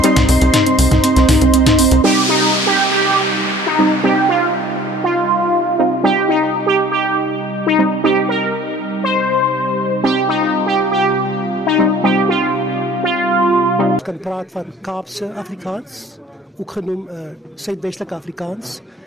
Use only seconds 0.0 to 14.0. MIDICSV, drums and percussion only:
0, 0, Header, 1, 2, 480
1, 0, Start_track
1, 0, Key_signature, -3, "minor"
1, 0, Tempo, 500000
1, 36, Time_signature, 4, 2, 24, 8
1, 13430, End_track
2, 0, Start_track
2, 0, Title_t, "Drums"
2, 35, Note_on_c, 9, 42, 61
2, 131, Note_off_c, 9, 42, 0
2, 158, Note_on_c, 9, 38, 107
2, 158, Note_on_c, 9, 42, 80
2, 158, Note_on_c, 9, 45, 101
2, 254, Note_off_c, 9, 38, 0
2, 254, Note_off_c, 9, 42, 0
2, 254, Note_off_c, 9, 45, 0
2, 276, Note_on_c, 9, 46, 100
2, 372, Note_off_c, 9, 46, 0
2, 398, Note_on_c, 9, 42, 61
2, 494, Note_off_c, 9, 42, 0
2, 515, Note_on_c, 9, 38, 120
2, 515, Note_on_c, 9, 42, 77
2, 515, Note_on_c, 9, 45, 87
2, 611, Note_off_c, 9, 38, 0
2, 611, Note_off_c, 9, 42, 0
2, 611, Note_off_c, 9, 45, 0
2, 638, Note_on_c, 9, 42, 48
2, 734, Note_off_c, 9, 42, 0
2, 755, Note_on_c, 9, 42, 69
2, 755, Note_on_c, 9, 46, 95
2, 851, Note_off_c, 9, 42, 0
2, 851, Note_off_c, 9, 46, 0
2, 878, Note_on_c, 9, 38, 38
2, 878, Note_on_c, 9, 42, 42
2, 878, Note_on_c, 9, 45, 89
2, 974, Note_off_c, 9, 38, 0
2, 974, Note_off_c, 9, 42, 0
2, 974, Note_off_c, 9, 45, 0
2, 995, Note_on_c, 9, 42, 88
2, 1091, Note_off_c, 9, 42, 0
2, 1118, Note_on_c, 9, 38, 38
2, 1118, Note_on_c, 9, 42, 47
2, 1214, Note_off_c, 9, 38, 0
2, 1214, Note_off_c, 9, 42, 0
2, 1235, Note_on_c, 9, 38, 106
2, 1235, Note_on_c, 9, 42, 82
2, 1236, Note_on_c, 9, 45, 95
2, 1236, Note_on_c, 9, 46, 110
2, 1331, Note_off_c, 9, 38, 0
2, 1331, Note_off_c, 9, 42, 0
2, 1332, Note_off_c, 9, 45, 0
2, 1332, Note_off_c, 9, 46, 0
2, 1358, Note_on_c, 9, 42, 47
2, 1454, Note_off_c, 9, 42, 0
2, 1475, Note_on_c, 9, 42, 61
2, 1571, Note_off_c, 9, 42, 0
2, 1598, Note_on_c, 9, 38, 107
2, 1598, Note_on_c, 9, 42, 47
2, 1598, Note_on_c, 9, 45, 95
2, 1694, Note_off_c, 9, 38, 0
2, 1694, Note_off_c, 9, 42, 0
2, 1694, Note_off_c, 9, 45, 0
2, 1715, Note_on_c, 9, 46, 89
2, 1811, Note_off_c, 9, 46, 0
2, 1838, Note_on_c, 9, 42, 63
2, 1934, Note_off_c, 9, 42, 0
2, 13430, End_track
0, 0, End_of_file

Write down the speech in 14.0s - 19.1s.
ons kan praat van Kaapse Afrikaans, ook genoem uh Suidwestelike Afrikaans